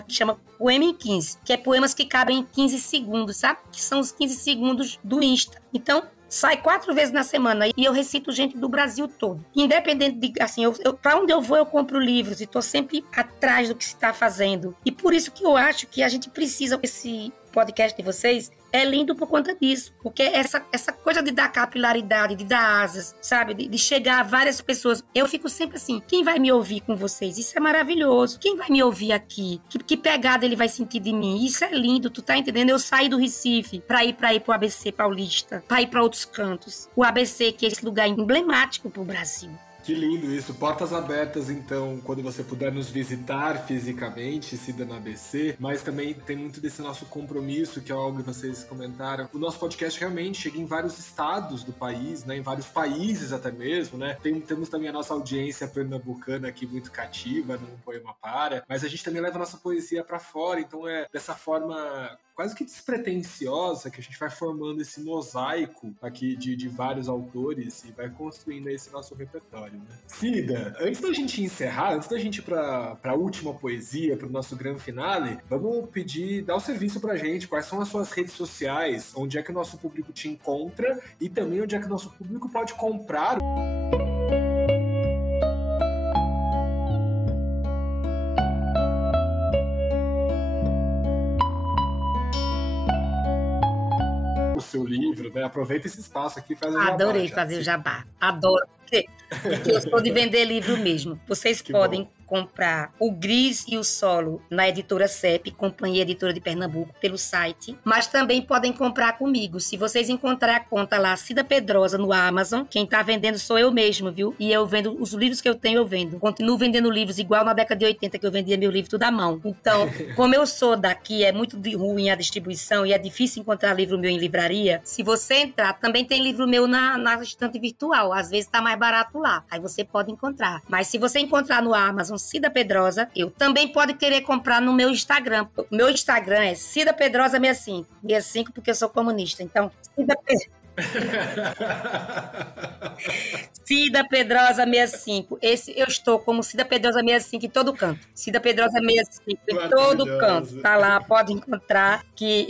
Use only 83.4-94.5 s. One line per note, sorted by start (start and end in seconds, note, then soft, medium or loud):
83.40 83.88 C#2 medium
83.40 84.28 C#4 soft
83.40 83.96 G#5 medium
83.56 85.79 E4 soft
83.92 84.63 C#2 medium
83.92 84.59 E3 medium
83.92 83.99 B4 medium
84.00 84.06 C#5 medium
84.07 84.31 B4 medium
84.28 85.41 C#4 medium
84.28 84.66 C#5 medium
84.67 85.02 G#2 medium
84.67 85.44 C#5 medium
85.03 86.12 C#2 medium
85.03 85.71 C#3 medium
85.41 86.52 C#4 medium
85.41 85.80 D#5 medium
85.79 88.03 E4 medium
85.79 86.15 E5 medium
86.15 86.86 C#2 medium
86.15 86.83 E3 medium
86.15 86.95 G#5 medium
86.52 87.64 C#4 medium
86.90 87.25 G#2 medium
87.27 88.35 C#2 medium
87.27 87.95 C#3 medium
87.64 88.77 C#4 soft
88.04 90.29 E4 medium
88.38 89.10 C#2 medium
88.38 89.07 E3 medium
88.38 88.73 F#5 medium
88.75 89.90 C#4 medium
88.75 89.12 E5 medium
89.12 89.49 E2 medium
89.12 89.48 E5 medium
89.50 90.58 C#2 medium
89.50 90.19 C#3 medium
89.50 90.60 C#5 medium
89.90 91.04 C#4 medium
90.29 92.51 E4 medium
90.61 91.33 C#2 medium
90.65 91.31 E3 medium
91.04 92.14 C#4 soft
91.36 91.72 E2 medium
91.41 91.76 B5 medium
91.74 92.82 C#2 medium
91.74 92.44 C#3 medium
91.74 92.89 B5 medium
92.14 92.33 B3 soft
92.33 93.23 C#4 soft
92.52 94.55 E4 medium
92.86 93.57 C#2 medium
92.86 93.54 E3 medium
92.86 92.95 F#5 medium
92.94 93.01 E5 medium
93.04 93.62 F#5 medium
93.24 94.36 C#4 medium
93.61 93.97 G#2 medium
93.61 93.90 G#5 medium
93.91 93.99 G#5 medium
93.98 94.55 C#2 medium
93.98 94.55 C#3 medium
93.98 94.55 F#5 medium
94.36 94.55 C#4 soft